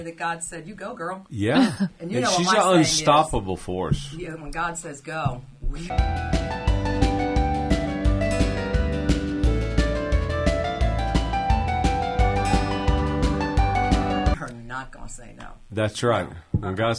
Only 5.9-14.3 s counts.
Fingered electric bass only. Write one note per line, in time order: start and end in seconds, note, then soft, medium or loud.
5.99 6.52 E1 medium
6.67 7.21 G1 medium
7.36 7.90 D2 medium
8.05 8.59 G1 medium
8.74 9.28 D2 medium
9.43 9.97 A1 medium
10.12 10.66 E1 medium
10.81 11.34 A1 medium
11.50 12.04 E1 medium
12.19 12.73 G1 medium
12.88 13.42 D2 medium
13.57 14.11 G1 medium
14.26 14.34 D2 medium